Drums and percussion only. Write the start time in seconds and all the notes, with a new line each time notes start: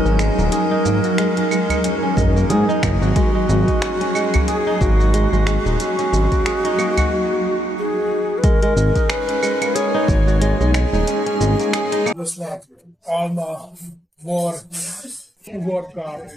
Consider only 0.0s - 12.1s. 0.06 shaker
0.19 finger snap, shaker
0.39 shaker
0.52 closed hi-hat, shaker
0.86 shaker
1.04 closed hi-hat, shaker
1.18 finger snap, closed hi-hat, shaker
1.37 closed hi-hat
1.51 claves, shaker
1.69 closed hi-hat, udu, claves, shaker
1.84 closed hi-hat, shaker
2.17 kick, udu, shaker
2.37 shaker
2.50 closed hi-hat, shaker
2.70 shaker
2.83 finger snap, kick, shaker
3.02 shaker
3.16 kick, closed hi-hat, shaker
3.49 shaker
3.68 kick, closed hi-hat, shaker
3.82 finger snap, closed hi-hat, shaker
4.01 closed hi-hat
4.15 claves, shaker
4.34 closed hi-hat, udu, claves, shaker
4.48 closed hi-hat, shaker
4.81 kick, shaker
5.00 shaker
5.14 closed hi-hat, shaker
5.33 shaker
5.47 finger snap, shaker
5.66 shaker
5.80 closed hi-hat, shaker
5.99 closed hi-hat, shaker
6.14 shaker
6.32 kick, closed hi-hat, udu, shaker
6.46 finger snap, closed hi-hat, shaker
6.65 closed hi-hat
6.79 claves, shaker
6.97 closed hi-hat, udu, claves, shaker
8.44 kick, closed hi-hat, shaker
8.62 closed hi-hat
8.77 shaker
8.96 kick, closed hi-hat, shaker
9.10 finger snap, closed hi-hat, shaker
9.29 closed hi-hat
9.43 claves, shaker
9.62 closed hi-hat, claves, shaker
9.76 closed hi-hat, shaker
10.08 kick, shaker
10.28 shaker
10.42 closed hi-hat, shaker
10.61 shaker
10.74 finger snap, shaker
10.94 shaker
11.07 closed hi-hat, shaker
11.26 closed hi-hat
11.41 shaker
11.60 closed hi-hat, shaker
11.73 finger snap, closed hi-hat, shaker
11.92 closed hi-hat
12.06 claves, shaker